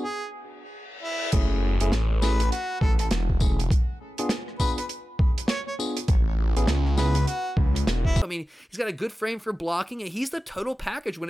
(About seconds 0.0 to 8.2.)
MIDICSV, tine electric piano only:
0, 0, Header, 1, 2, 480
1, 0, Start_track
1, 0, Key_signature, 3, "minor"
1, 0, Tempo, 594059
1, 1076, Time_signature, 4, 2, 24, 8
1, 6639, End_track
2, 0, Start_track
2, 0, Title_t, "Tine electric piano"
2, 0, Program_c, 0, 4
2, 1074, Note_on_c, 0, 64, 91
2, 1075, Note_on_c, 0, 68, 110
2, 1076, Note_on_c, 0, 57, 99
2, 1076, Note_on_c, 0, 61, 90
2, 1404, Note_off_c, 0, 57, 0
2, 1404, Note_off_c, 0, 61, 0
2, 1404, Note_off_c, 0, 64, 0
2, 1404, Note_off_c, 0, 68, 0
2, 1463, Note_on_c, 0, 61, 82
2, 1463, Note_on_c, 0, 64, 83
2, 1464, Note_on_c, 0, 57, 91
2, 1465, Note_on_c, 0, 68, 96
2, 1557, Note_off_c, 0, 61, 0
2, 1557, Note_off_c, 0, 64, 0
2, 1558, Note_off_c, 0, 57, 0
2, 1558, Note_off_c, 0, 68, 0
2, 1797, Note_on_c, 0, 57, 91
2, 1798, Note_on_c, 0, 61, 83
2, 1798, Note_on_c, 0, 64, 83
2, 1798, Note_on_c, 0, 68, 104
2, 1945, Note_off_c, 0, 57, 0
2, 1945, Note_off_c, 0, 61, 0
2, 1945, Note_off_c, 0, 64, 0
2, 1946, Note_off_c, 0, 68, 0
2, 2759, Note_on_c, 0, 57, 77
2, 2759, Note_on_c, 0, 61, 71
2, 2759, Note_on_c, 0, 64, 68
2, 2759, Note_on_c, 0, 68, 83
2, 2906, Note_off_c, 0, 57, 0
2, 2906, Note_off_c, 0, 61, 0
2, 2906, Note_off_c, 0, 64, 0
2, 2906, Note_off_c, 0, 68, 0
2, 3386, Note_on_c, 0, 62, 83
2, 3387, Note_on_c, 0, 65, 83
2, 3387, Note_on_c, 0, 68, 102
2, 3388, Note_on_c, 0, 59, 91
2, 3479, Note_off_c, 0, 62, 0
2, 3479, Note_off_c, 0, 65, 0
2, 3479, Note_off_c, 0, 68, 0
2, 3480, Note_off_c, 0, 59, 0
2, 3715, Note_on_c, 0, 59, 92
2, 3715, Note_on_c, 0, 68, 102
2, 3716, Note_on_c, 0, 62, 84
2, 3716, Note_on_c, 0, 65, 85
2, 3864, Note_off_c, 0, 59, 0
2, 3864, Note_off_c, 0, 68, 0
2, 3865, Note_off_c, 0, 62, 0
2, 3865, Note_off_c, 0, 65, 0
2, 4678, Note_on_c, 0, 59, 76
2, 4678, Note_on_c, 0, 65, 71
2, 4679, Note_on_c, 0, 62, 72
2, 4679, Note_on_c, 0, 68, 83
2, 4825, Note_off_c, 0, 59, 0
2, 4825, Note_off_c, 0, 65, 0
2, 4826, Note_off_c, 0, 62, 0
2, 4826, Note_off_c, 0, 68, 0
2, 5305, Note_on_c, 0, 59, 95
2, 5305, Note_on_c, 0, 61, 87
2, 5305, Note_on_c, 0, 64, 82
2, 5306, Note_on_c, 0, 68, 101
2, 5398, Note_off_c, 0, 59, 0
2, 5398, Note_off_c, 0, 61, 0
2, 5398, Note_off_c, 0, 64, 0
2, 5399, Note_off_c, 0, 68, 0
2, 5638, Note_on_c, 0, 59, 94
2, 5638, Note_on_c, 0, 68, 101
2, 5639, Note_on_c, 0, 61, 84
2, 5639, Note_on_c, 0, 64, 84
2, 5786, Note_off_c, 0, 59, 0
2, 5786, Note_off_c, 0, 61, 0
2, 5786, Note_off_c, 0, 64, 0
2, 5786, Note_off_c, 0, 68, 0
2, 6602, Note_on_c, 0, 59, 77
2, 6602, Note_on_c, 0, 61, 71
2, 6602, Note_on_c, 0, 64, 70
2, 6602, Note_on_c, 0, 68, 87
2, 6639, Note_off_c, 0, 59, 0
2, 6639, Note_off_c, 0, 61, 0
2, 6639, Note_off_c, 0, 64, 0
2, 6639, Note_off_c, 0, 68, 0
2, 6639, End_track
0, 0, End_of_file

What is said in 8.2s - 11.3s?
I mean, he's got a good frame for blocking and he's the total package when